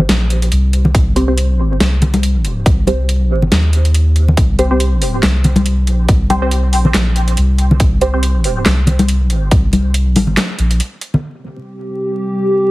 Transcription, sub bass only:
0.09 A#1
0.52 C2
0.95 C2
1.80 C2
2.66 C2
3.52 D#2
4.37 C2
5.23 C2
5.82 B1
6.09 C2
6.68 B1
6.94 A#1
7.37 C2
7.80 C2
8.66 C2
9.51 C2
10.59 A#1

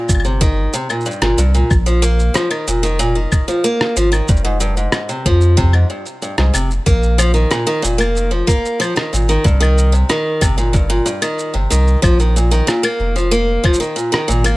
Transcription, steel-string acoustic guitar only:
Already playing: A#2
0.25 C3
0.41 D#3
0.73 C3
0.90 A#2
1.06 G2
1.22 A#2
1.38 G2
1.54 A#2
1.86 F3
2.02 A#3
2.34 F3
2.50 D#3
2.67 A#2
2.83 D#3
2.99 A#2
3.15 D#3
3.48 F3
3.64 A#3
3.97 F3
4.12 D#3
4.29 G2
4.45 G#2
4.60 G2
4.77 G#2
5.09 C3
5.26 F3
5.57 C3
5.74 G#2
5.90 G2
6.22 G2
6.38 G#2
6.54 C3
6.86 A#3
7.18 F3
7.34 D#3
7.51 A#2
7.67 D#3
7.82 A#2
7.98 A#3
8.31 F3
8.47 A#3
8.80 F3
8.96 D#3
9.13 A#2
9.29 D#3
9.44 G2
9.60 D#3
9.92 C3
10.09 D#3
10.41 C3
10.58 A#2
10.73 G2
10.90 A#2
11.06 G2
11.22 D#3
11.54 C3
11.70 D#3
12.02 F3
12.20 D#3
12.36 A#2
12.51 D#3
12.67 A#2
12.83 A#3
13.16 F3
13.31 A#3
13.64 F3
13.80 D#3
13.96 A#2
14.12 D#3
14.28 A#2
14.44 A#3

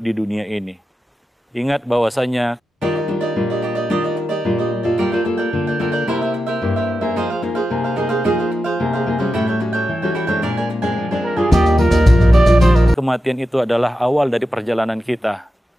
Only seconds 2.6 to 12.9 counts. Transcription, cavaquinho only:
2.81 D4 G4 D5 D#5
2.95 G4 D5 D#5
3.08 muted cavaquinho stroke
3.21 G4 D5 D#5
3.50 G4 D5 D#5
3.62 D4 G4 D5 D#5
3.75 G4 D5 D#5
3.90 D4 G4 D5 D#5
4.04 G4 D5 D#5
4.17 muted cavaquinho stroke
4.29 G4 D5 D#5
4.58 G4 D5 D#5
4.83 G4 D5 D#5
4.98 F4 A#4 D5 G5
5.12 A#4 D5 G5
5.25 muted cavaquinho stroke
5.38 A#4 D5 G5
5.67 A#4 D5 G5
5.80 F4 A#4 D5 G5
5.92 A#4 D5 G5
6.08 E4 A#4 C5 E5
6.22 A#4 C5 E5
6.34 muted cavaquinho stroke
6.47 A#4 C5 E5
6.76 A#4 C5 E5
7.01 A#4 C5 E5
7.16 D#4 G#4 C5 F5
7.30 G#4 C5 F5
7.42 muted cavaquinho stroke
7.55 G#4 C5 F5
7.84 G#4 C5 F5
7.96 D#4 G#4 C5 F5
8.09 G#4 C5 F5
8.24 D#4 G#4 C5 F5
8.39 G#4 C5 F5
8.51 muted cavaquinho stroke
8.64 G#4 C5 F5
8.93 G#4 C5 F5
9.19 G#4 C5 F5
9.34 E4 A4 C#5 G5
9.48 A4 C#5 G5
9.60 muted cavaquinho stroke
9.73 A4 C#5 G5
10.02 A4 C#5 G5
10.15 E4 A4 C#5 G5
10.27 A4 C#5 G5
10.42 D4 A#4 D5 G#5
10.57 A#4 D5 G#5
10.70 muted cavaquinho stroke
10.82 A#4 D5 G#5
11.11 A#4 D5 G#5
11.36 A#4 D5 G#5
11.51 D4 G4 D5 D#5
11.66 G4 D5 D#5
11.78 muted cavaquinho stroke
11.91 G4 D5 D#5
12.20 G4 D5 D#5
12.32 D4 G4 D5 D#5
12.45 G4 D5 D#5
12.60 D4 G4 D5 D#5
12.74 G4 D5 D#5
12.87 muted cavaquinho stroke

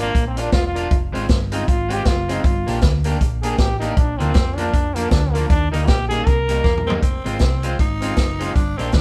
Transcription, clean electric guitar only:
0.00 D4 F4
0.14 muted clean electric guitar stroke
0.37 A#3 D4 F4
0.75 A#3 D4 F4
1.13 G#3 C4 F4
1.52 G#3 C4 F4
1.89 G#3 C4 F4
2.29 G#3 C4 F4
2.67 A#3 D4 G4
3.05 A#3 D4 G4
3.43 A#3 D4 G4
3.80 A#3 D4 G4
4.19 F3 A#3 D4
4.58 F3 A#3 D4
4.96 F3 A#3 D4
5.34 F3 A#3 D4
5.72 G3 A#3 D#4
6.11 G3 A#3 D#4
6.48 G3 A#3 D#4
6.87 G3 A#3 D#4
7.25 G#3 C4 F4
7.63 G#3 C4 F4
8.02 G#3 C4 F4
8.39 G#3 C4 F4
8.78 A#3 D4 G4

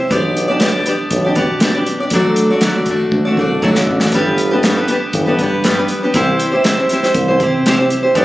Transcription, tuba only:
0.11 B1
1.11 B1
1.36 B2
2.11 D2
3.12 D2
3.37 C2
3.62 B1
3.88 A1
4.12 G1
5.14 G1
5.39 G2
6.14 C2
7.15 C2
7.40 C3
8.15 B1

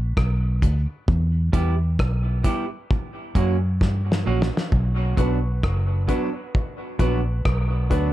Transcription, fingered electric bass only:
Already playing: A#1
0.17 B1
0.63 D2
1.08 E2
1.54 E2
2.00 B1
3.36 F#2
3.81 G2
4.27 A#1
4.72 B1
5.18 B1
5.64 F#1
7.00 A#1
7.46 B1
7.91 D2

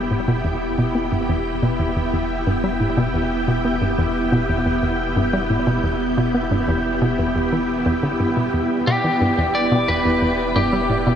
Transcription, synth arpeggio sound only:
Already playing: G3
0.11 A2
0.28 B2
0.45 E2
0.78 B2
0.95 B3
1.12 G2
1.29 E2
1.63 B2
1.80 E2
1.96 E2
2.13 E2
2.47 G2
2.64 G3
2.80 A2
2.97 B2
3.14 E2
3.48 B2
3.65 B3
3.82 G2
3.99 E2
4.32 B2
4.49 E2
4.66 E2
4.83 E2
5.16 G2
5.33 G3
5.50 A2
5.67 B2
5.84 E2
6.17 B2
6.34 B3
6.51 G2
6.68 E2
7.02 B2
7.19 E2
7.36 E2
7.52 E3
7.86 E2
8.03 D3
8.20 G2
8.37 B2
8.54 E2
8.87 B2
9.04 E3
9.21 G2
9.38 E2
9.72 B2
9.89 E2
10.06 E2
10.22 E2
10.56 G2
10.73 G3
10.90 A2
11.07 B2

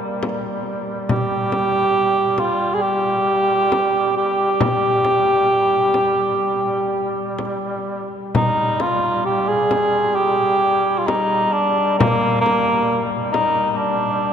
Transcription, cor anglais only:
1.11 G4
2.39 F4
2.74 G#4
2.82 G4
4.17 G4
8.36 D#4
8.81 F4
9.26 G4
9.48 G#4
10.15 G4
10.99 F4
11.07 D#4
11.53 D4
11.99 A#3
12.41 A#3
13.32 D#4
13.71 D#4
13.77 D4

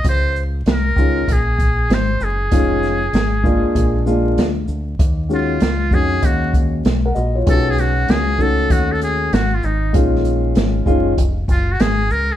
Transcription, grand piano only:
0.97 D#3 G#3 C#4 F4
2.51 D#3 G#3 C#4 F4
3.43 G#3 A#3 D4 F4
4.06 G#3 A#3 D4 F4
5.29 D#3 G#3 C#4 F#4
5.92 D#3 G#3 C#4 F#4
7.05 A#4 F#5
7.15 F#4 D#5
7.35 F4 C#5
7.46 D#3 G#3 C#4 F4
7.53 F#4
8.39 D#3 A3 C#4 F#4
9.93 D#3 G#3 C#4 F4
10.86 D#3 G#3 C#4 F4

